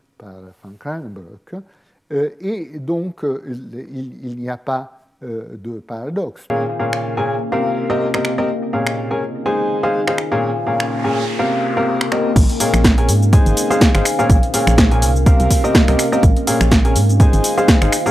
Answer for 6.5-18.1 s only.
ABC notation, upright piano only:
X:1
M:4/4
L:1/16
Q:"Swing 16ths" 1/4=124
K:Bbdor
V:1 name="Upright piano"
z2 [B,,DABf]3 [B,,DABa] z2 [C,CGBf]3 [C,CGBe] z [C,CGBe] z [CGBe] | z2 [B,,DABf]3 [DABa] z2 [A,EAca]3 [A,EAcf] z [EAcf] z [B,,DABf] | z2 [B,,DABf]3 [B,,DABa] z2 [C,CGBf]3 [C,CGBf]2 z [CGBe] z | z2 [B,,DABf]3 [DABa] z2 [A,EAca]3 [A,EAcf] z [EAcf] z [B,,DABf] |
z2 [B,,DABf]3 [B,,DABa] z2 [C,CGBf]3 [C,CGBe] z [C,CGBe] z [CGBe] | z2 [B,,DABf]3 [DABa] z2 [A,EAca]3 [A,EAcf] z [EAcf] z [B,,DABf] |]